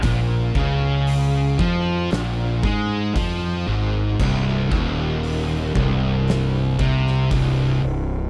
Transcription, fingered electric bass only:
X:1
M:4/4
L:1/8
Q:1/4=58
K:Cphr
V:1 name="Fingered electric bass" clef=bass
B,,, D,,2 F,, B,,, A,, F,, A,,, | C,,, E,,,2 C,,,2 C,, C,,, C,,, |]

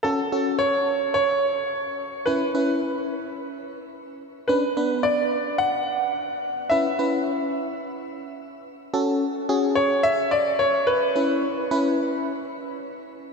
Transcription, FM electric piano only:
X:1
M:4/4
L:1/8
Q:1/4=108
K:F#m
V:1 name="FM electric piano"
[CFA] [CFA]2 z4 z | [CEB] [CEB]2 z4 z | [CDB] [B,DB]2 z4 z | [CEB] [CEB]2 z4 z |
[CFA] z [CFG]2 z4 | [CEB] z [CEB]2 z4 |]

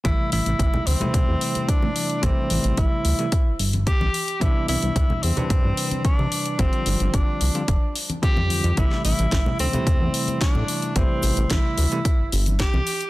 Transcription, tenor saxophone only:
X:1
M:4/4
L:1/8
Q:1/4=110
K:Am
V:1 name="Tenor saxophone"
E E2 C3 D2 | C2 E3 z G2 | E E2 C3 D2 | C2 D3 z G2 |
E E2 C3 D2 | C2 E3 z G2 |]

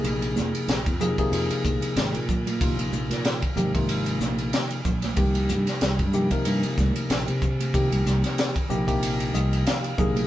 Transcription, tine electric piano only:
X:1
M:4/4
L:1/16
Q:"Swing 16ths" 1/4=94
K:Cm
V:1 name="Tine electric piano"
z16 | z16 | z16 | z8 z2 e2 f4 |]
V:2 name="Tine electric piano"
[C,F,B,EA]4- [C,F,B,EA] z [C,F,B,EA] [C,F,B,EA]6- [C,F,B,EA] z2 | [C,F,B,EF]4- [C,F,B,EF] z [C,F,B,EG] [C,F,B,EF]6- [C,F,B,EF] z2 | [C,F,B,EG]4- [C,F,B,EG] z [C,F,B,EG] [C,F,B,EB]6- [C,F,B,EB] z2 | [C,F,B,EG]4- [C,F,B,EG] z [C,F,B,EG] [C,F,B,EG]6- [C,F,B,EG] [C,F,B,EA]2 |]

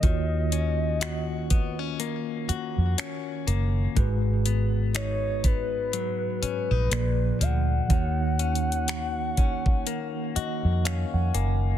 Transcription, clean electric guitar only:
X:1
M:4/4
L:1/16
Q:"Swing 16ths" 1/4=61
K:D#m
V:1 name="Clean electric guitar"
D,2 C2 F2 B, C A,2 F2 C2 A,2 | G,,2 B,2 D2 B,2 F,2 C D A,,2 E,2 | D,2 C2 F2 C2 A,2 F2 C2 A,2 |]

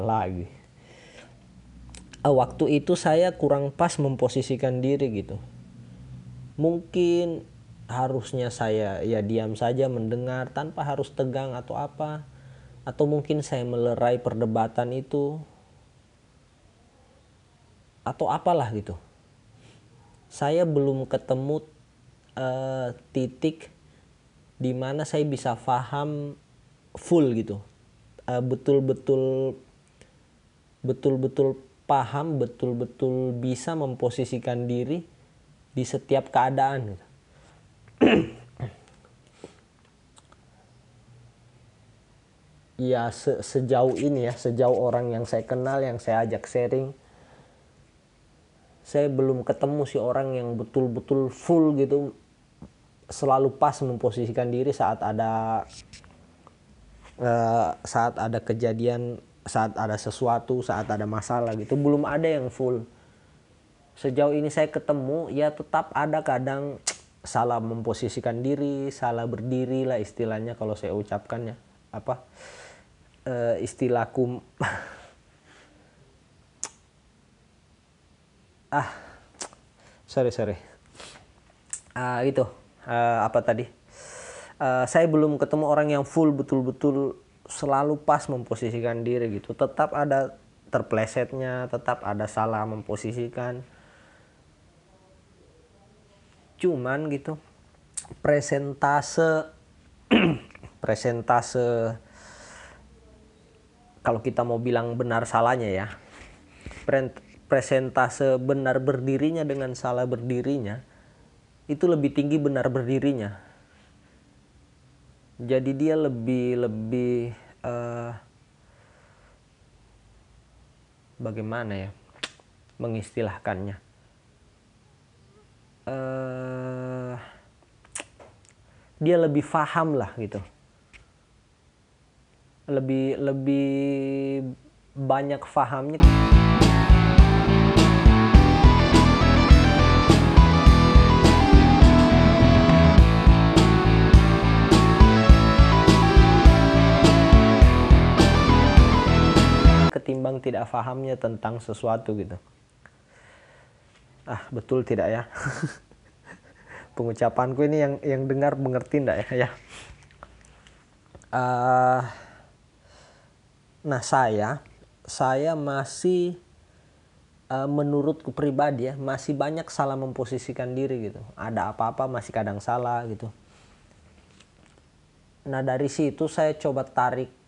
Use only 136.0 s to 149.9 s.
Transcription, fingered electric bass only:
X:1
M:4/4
L:1/8
Q:1/4=104
K:A
V:1 name="Fingered electric bass" clef=bass
A,,, A,,, A,,, A,,, A,,, A,,, A,,, A,, | E,,, E,,, E,,, E,,, E,,, E,,, E,,, E,, | E,,, E,,, E,,, E,,, E,,, E,,, E,,, E,, | A,,, A,,, A,,, A,,, A,,, A,,, A,,, A,, |
A,,, A,,, A,,, A,,, A,,, A,,, A,,, A,, | E,,, E,,, E,,, E,,, E,,, E,,, E,,, E,, |]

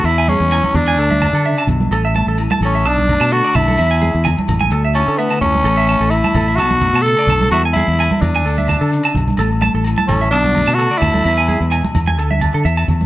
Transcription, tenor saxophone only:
X:1
M:4/4
L:1/8
Q:"Swing 16ths" 1/4=129
K:A
V:1 name="Tenor saxophone"
E C2 D4 z | z3 C D2 F E- | E2 z3 C B, C- | C2 E2 F2 A2 |
F E2 D4 z | z3 C D2 F E- | E2 z6 |]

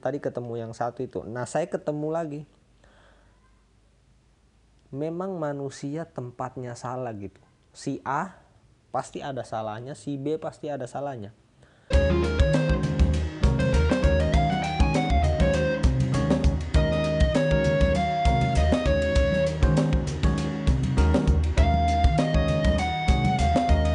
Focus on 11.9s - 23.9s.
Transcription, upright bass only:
X:1
M:4/4
L:1/16
Q:"Swing 16ths" 1/4=100
K:Ebdor
V:1 name="Upright bass" clef=bass
E,,3 E,2 E,,2 E,,2 z C,2 E,, z E,,2 | E,,3 E,2 E,,2 E,,2 z C,2 E,, z E,,2 | E,,3 E,2 E,,2 E,,2 z C,2 E,, z E,,2 | E,,3 E,2 E,,2 E,,2 z C,2 E,, z E,,2 |
E,,3 E,2 E,,2 E,,2 z C,2 E,, z E,,2 |]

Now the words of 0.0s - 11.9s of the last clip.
tadi ketemu yang satu itu. Nah saya ketemu lagi. Memang manusia tempatnya salah gitu. Si A pasti ada salahnya si B pasti ada salahnya.